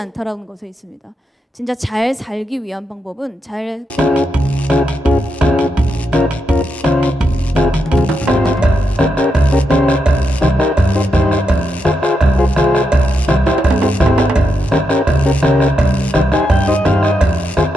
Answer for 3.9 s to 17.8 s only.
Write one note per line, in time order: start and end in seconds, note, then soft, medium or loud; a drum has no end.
3.98 4.27 F2 medium
3.98 4.23 C#4 medium
3.98 4.24 F4 medium
3.98 4.24 G#4 medium
3.98 bombo rim medium
3.98 high conga medium
3.98 high timbale medium
3.98 low timbale medium
3.98 short guiro medium
4.16 high timbale medium
4.16 short guiro medium
4.34 4.91 C#2 medium
4.34 bombo low medium
4.34 high conga soft
4.34 high timbale medium
4.34 long guiro medium
4.70 4.82 C#4 medium
4.70 4.83 F4 medium
4.70 4.83 G#4 medium
4.70 bombo rim medium
4.70 high conga medium
4.70 high timbale medium
4.70 short guiro medium
4.88 high timbale medium
4.88 short guiro medium
5.05 5.20 G#1 medium
5.05 5.18 C#4 medium
5.05 5.18 F4 medium
5.05 5.18 G#4 medium
5.05 bombo low medium
5.05 high conga soft
5.05 high timbale medium
5.05 long guiro medium
5.41 5.70 F2 medium
5.41 5.66 C#4 medium
5.41 5.67 F4 medium
5.41 5.67 G#4 medium
5.41 bombo low medium
5.41 bombo rim medium
5.41 high conga medium
5.41 high timbale medium
5.41 low timbale medium
5.41 short guiro medium
5.59 high timbale medium
5.59 short guiro medium
5.77 6.34 A#1 medium
5.77 bombo low medium
5.77 high timbale medium
5.77 long guiro medium
6.12 6.26 C#4 medium
6.12 6.26 F4 medium
6.12 6.26 A#4 medium
6.12 bombo rim medium
6.12 high conga medium
6.12 high timbale medium
6.12 short guiro medium
6.31 high timbale medium
6.31 short guiro medium
6.48 6.63 F2 medium
6.48 6.61 C#4 medium
6.48 6.62 F4 medium
6.48 6.62 A#4 medium
6.48 bombo low medium
6.48 high conga soft
6.48 high timbale medium
6.48 long guiro medium
6.84 7.13 C#2 medium
6.84 7.09 C#4 medium
6.84 7.09 F4 medium
6.84 7.10 C5 medium
6.84 bombo rim medium
6.84 high conga medium
6.84 high timbale medium
6.84 short guiro medium
7.03 high timbale medium
7.03 short guiro medium
7.20 7.78 F1 loud
7.20 bombo low medium
7.20 high conga soft
7.20 high timbale medium
7.20 long guiro medium
7.55 7.68 C4 medium
7.55 7.68 F4 medium
7.55 7.69 G#4 medium
7.55 bombo rim medium
7.55 high conga medium
7.55 high timbale medium
7.55 short guiro medium
7.74 high conga medium
7.74 high timbale medium
7.74 short guiro medium
7.86 high conga medium
7.92 8.06 C2 medium
7.92 8.04 C4 medium
7.92 8.04 F4 medium
7.92 8.05 G#4 medium
7.92 bombo low medium
7.92 high timbale medium
7.92 long guiro medium
7.97 high conga medium
8.09 high conga medium
8.09 high timbale loud
8.21 low conga medium
8.27 8.56 G#1 medium
8.27 8.52 C4 medium
8.27 8.53 F4 medium
8.27 8.53 G4 medium
8.27 8.61 C5 medium
8.27 bombo rim medium
8.27 low timbale loud
8.27 short guiro medium
8.33 low conga medium
8.45 bombo rim medium
8.45 low conga medium
8.45 low timbale medium
8.45 short guiro medium
8.57 low conga medium
8.62 8.92 G1 medium
8.62 bombo low medium
8.62 bombo rim medium
8.62 cowbell loud
8.62 high conga soft
8.62 long guiro medium
8.99 9.14 G1 medium
8.99 9.05 C#4 medium
8.99 9.06 G4 medium
8.99 9.06 A#4 medium
8.99 bombo rim medium
8.99 high conga medium
8.99 short guiro medium
9.17 9.30 C#4 medium
9.17 9.30 G4 medium
9.17 9.30 A#4 medium
9.17 bombo rim medium
9.17 short guiro medium
9.34 9.63 C#2 medium
9.34 bombo low medium
9.34 bombo rim medium
9.34 cowbell medium
9.34 high conga soft
9.34 long guiro medium
9.52 9.59 C#4 medium
9.52 9.59 G4 medium
9.52 9.59 A#4 medium
9.70 9.99 C#2 medium
9.70 9.95 C#4 medium
9.70 9.95 G4 medium
9.70 9.96 C5 medium
9.70 bombo rim medium
9.70 high conga medium
9.70 low timbale medium
9.70 short guiro medium
9.88 bombo rim medium
9.88 short guiro medium
10.06 10.35 C2 medium
10.06 bombo low medium
10.06 bombo rim medium
10.06 cowbell loud
10.06 high conga soft
10.06 long guiro medium
10.41 10.56 C2 medium
10.41 10.48 D#4 medium
10.41 10.48 G4 medium
10.41 10.48 C5 medium
10.41 bombo rim medium
10.41 high conga medium
10.41 short guiro medium
10.59 10.72 D#4 medium
10.59 10.72 G4 medium
10.59 10.72 A#4 medium
10.59 bombo rim medium
10.59 short guiro medium
10.77 11.06 G2 medium
10.77 bombo low medium
10.77 bombo rim medium
10.77 cowbell medium
10.77 high conga soft
10.77 long guiro medium
10.95 11.02 D#4 medium
10.95 11.02 G4 medium
10.95 11.02 C5 medium
11.13 11.42 G2 medium
11.13 11.38 D#4 medium
11.13 11.39 G4 medium
11.13 11.39 C5 medium
11.13 bombo low medium
11.13 bombo rim medium
11.13 high conga medium
11.13 low conga medium
11.13 short guiro medium
11.31 bombo rim medium
11.31 short guiro medium
11.48 11.78 F2 loud
11.48 bombo low medium
11.48 bombo rim medium
11.48 cowbell loud
11.48 high conga soft
11.48 long guiro medium
11.85 11.99 F2 medium
11.85 11.91 F4 medium
11.85 11.91 G#4 medium
11.85 11.92 C5 medium
11.85 bombo rim medium
11.85 high conga medium
11.85 short guiro medium
12.02 12.15 F4 medium
12.02 12.15 G#4 medium
12.02 12.16 C5 medium
12.02 bombo rim medium
12.02 short guiro medium
12.21 12.49 C2 medium
12.21 bombo low medium
12.21 bombo rim medium
12.21 cowbell medium
12.21 high conga soft
12.21 long guiro medium
12.38 12.45 F4 medium
12.38 12.45 G#4 medium
12.38 12.45 C5 medium
12.56 12.85 C2 medium
12.56 12.82 F4 medium
12.56 12.82 G#4 medium
12.56 12.83 C5 medium
12.56 bombo rim medium
12.56 high conga medium
12.56 short guiro medium
12.75 bombo rim medium
12.75 short guiro medium
12.92 13.21 C2 medium
12.92 bombo low medium
12.92 bombo rim medium
12.92 cowbell loud
12.92 high conga soft
12.92 long guiro medium
13.28 13.43 C2 medium
13.28 13.34 E4 medium
13.28 13.35 G4 medium
13.28 13.35 C5 loud
13.28 bombo rim medium
13.28 high conga medium
13.28 short guiro medium
13.46 13.59 E4 medium
13.46 13.59 G4 medium
13.46 13.59 C5 medium
13.46 bombo rim medium
13.46 low conga medium
13.46 high timbale medium
13.46 short guiro medium
13.58 high timbale medium
13.64 13.93 G2 medium
13.64 bombo low medium
13.64 bombo rim medium
13.64 cowbell medium
13.64 high conga soft
13.64 long guiro medium
13.71 low timbale medium
13.82 13.88 E4 medium
13.82 13.89 G4 medium
13.82 13.89 C5 medium
13.82 low timbale loud
14.00 14.29 G#1 medium
14.00 14.25 E4 medium
14.00 14.26 G4 medium
14.00 14.26 C5 medium
14.00 bombo low medium
14.00 bombo rim medium
14.00 high conga medium
14.00 low conga medium
14.00 short guiro medium
14.06 low timbale loud
14.18 bombo rim medium
14.18 low timbale loud
14.18 short guiro medium
14.30 low timbale loud
14.36 14.64 G1 loud
14.36 bombo low medium
14.36 bombo rim medium
14.36 cowbell loud
14.36 high conga soft
14.36 long guiro medium
14.71 14.86 G1 medium
14.71 14.78 C#4 medium
14.71 14.78 G4 medium
14.71 14.78 A#4 medium
14.71 bombo rim medium
14.71 high conga medium
14.71 short guiro medium
14.89 15.02 C#4 medium
14.89 15.02 G4 medium
14.89 15.02 A#4 medium
14.89 bombo rim medium
14.89 short guiro medium
15.07 15.36 C#2 medium
15.07 bombo low medium
15.07 bombo rim medium
15.07 cowbell medium
15.07 high conga soft
15.07 long guiro medium
15.26 15.31 C#4 medium
15.26 15.32 G4 medium
15.26 15.32 A#4 medium
15.42 15.71 C#2 medium
15.42 15.68 C#4 medium
15.42 15.68 G4 medium
15.42 15.68 A#4 medium
15.42 bombo rim medium
15.42 high conga medium
15.42 short guiro medium
15.60 bombo rim medium
15.60 short guiro medium
15.78 16.07 C2 loud
15.78 bombo low medium
15.78 bombo rim medium
15.78 cowbell loud
15.78 high conga soft
15.78 long guiro medium
16.14 16.29 C2 medium
16.14 16.21 D#4 medium
16.14 16.21 G4 medium
16.14 16.21 C5 medium
16.14 bombo rim medium
16.14 high conga medium
16.14 short guiro medium
16.32 16.45 D#4 medium
16.32 16.45 G4 medium
16.32 16.45 C5 medium
16.32 16.49 G#5 medium
16.32 bombo rim medium
16.32 low conga medium
16.32 short guiro medium
16.50 16.78 G2 medium
16.50 16.67 G5 medium
16.50 bombo low medium
16.50 bombo rim medium
16.50 cowbell medium
16.50 high conga soft
16.50 long guiro medium
16.68 16.74 D#4 medium
16.68 16.74 G4 medium
16.68 16.74 C5 medium
16.68 16.85 D#5 medium
16.85 17.15 G2 medium
16.85 17.11 D#4 medium
16.85 17.11 G4 medium
16.85 17.11 C5 medium
16.85 17.03 F5 medium
16.85 bombo rim medium
16.85 high conga medium
16.85 low conga medium
16.85 low timbale medium
16.85 short guiro medium
17.03 17.20 D#5 medium
17.03 bombo rim medium
17.03 short guiro medium
17.21 17.50 F2 medium
17.21 bombo low medium
17.21 bombo rim medium
17.21 cowbell loud
17.21 high conga soft
17.21 long guiro medium
17.57 17.71 F2 medium
17.57 17.63 F4 medium
17.57 17.64 G#4 medium
17.57 17.64 C5 loud
17.57 bombo rim medium
17.57 high conga medium
17.57 short guiro medium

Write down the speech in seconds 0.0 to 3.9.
않다라는 것에 있습니다. 진짜 잘 살기 위한 방법은 잘